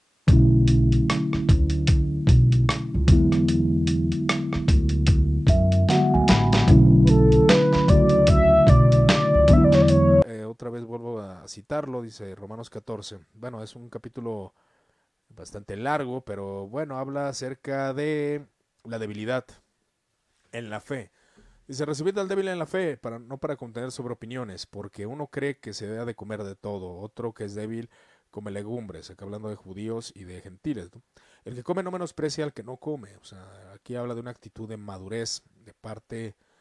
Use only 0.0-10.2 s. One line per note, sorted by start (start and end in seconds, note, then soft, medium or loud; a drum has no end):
0.27 0.96 B1 medium
0.27 3.04 D3 medium
0.27 3.04 F#3 medium
0.27 3.05 A3 medium
0.27 3.05 C#4 soft
0.27 kick medium
0.27 closed hi-hat medium
0.33 3.06 E4 medium
0.67 closed hi-hat soft
0.92 closed hi-hat soft
1.10 cross-stick medium
1.10 closed hi-hat medium
1.33 muted upright bass stroke soft
1.33 cross-stick soft
1.49 2.17 D2 medium
1.49 kick medium
1.49 closed hi-hat medium
1.70 closed hi-hat soft
1.87 kick medium
1.87 closed hi-hat medium
2.27 2.62 B1 medium
2.27 kick medium
2.27 closed hi-hat soft
2.52 closed hi-hat soft
2.69 cross-stick medium
2.69 closed hi-hat medium
2.94 3.07 C#2 medium
3.07 4.11 E2 medium
3.07 5.84 D3 medium
3.07 5.84 F#3 medium
3.07 3.17 G3 soft
3.07 5.85 B3 medium
3.07 kick medium
3.07 closed hi-hat medium
3.12 5.86 E4 medium
3.16 5.88 G#3 medium
3.32 cross-stick soft
3.32 closed hi-hat soft
3.49 closed hi-hat medium
3.87 closed hi-hat medium
4.12 closed hi-hat soft
4.29 cross-stick medium
4.29 closed hi-hat medium
4.53 muted upright bass stroke soft
4.53 cross-stick soft
4.68 5.37 D2 medium
4.68 kick medium
4.68 closed hi-hat medium
4.89 closed hi-hat soft
5.07 kick medium
5.07 closed hi-hat medium
5.47 5.82 F#2 medium
5.47 5.86 E5 medium
5.47 kick medium
5.47 closed hi-hat soft
5.72 closed hi-hat soft
5.88 6.67 D3 soft
5.88 6.68 F#3 soft
5.88 5.96 G3 soft
5.88 6.69 B3 soft
5.88 6.69 F#4 medium
5.88 6.11 F#5 medium
5.88 snare soft
5.88 closed hi-hat medium
5.96 6.72 G#3 soft
6.14 6.27 D2 medium
6.14 6.28 G#5 medium
6.28 6.63 A1 medium
6.28 6.66 B5 medium
6.28 snare medium
6.28 closed hi-hat medium
6.53 snare medium
6.53 closed hi-hat soft
6.68 7.36 B1 medium
6.68 7.73 D3 medium
6.68 7.73 F#3 medium
6.68 7.74 A3 medium
6.68 7.74 C#4 medium
6.68 7.74 E4 medium
6.68 kick loud
6.68 closed hi-hat medium
7.04 7.11 B4 medium
7.04 closed hi-hat soft
7.09 7.50 A4 medium
7.32 closed hi-hat soft
7.49 7.91 B4 medium
7.49 finger snap medium
7.49 snare medium
7.49 closed hi-hat medium
7.73 muted upright bass stroke soft
7.73 snare soft
7.88 8.57 D2 medium
7.88 9.27 C#3 medium
7.88 9.26 D3 medium
7.88 9.27 F#3 medium
7.88 9.27 A3 medium
7.88 9.28 F#4 medium
7.88 8.29 D5 medium
7.88 kick medium
7.88 closed hi-hat medium
8.09 closed hi-hat soft
8.27 8.71 E5 loud
8.27 kick medium
8.27 closed hi-hat medium
8.67 9.02 B1 medium
8.67 9.09 D5 loud
8.67 kick medium
8.67 closed hi-hat soft
8.92 closed hi-hat soft
9.09 9.55 D5 medium
9.09 finger snap medium
9.09 snare medium
9.09 closed hi-hat medium
9.34 9.47 C#2 medium
9.48 10.22 E2 medium
9.48 10.22 D3 medium
9.48 10.22 F#3 medium
9.48 10.22 G#3 medium
9.48 10.22 B3 medium
9.48 9.57 D4 medium
9.48 kick medium
9.48 closed hi-hat medium
9.53 9.66 E5 medium
9.57 10.22 E4 medium
9.64 9.76 D5 medium
9.72 9.83 C#5 medium
9.72 snare soft
9.72 closed hi-hat soft
9.82 9.91 D5 medium
9.88 10.22 C#5 loud
9.88 closed hi-hat medium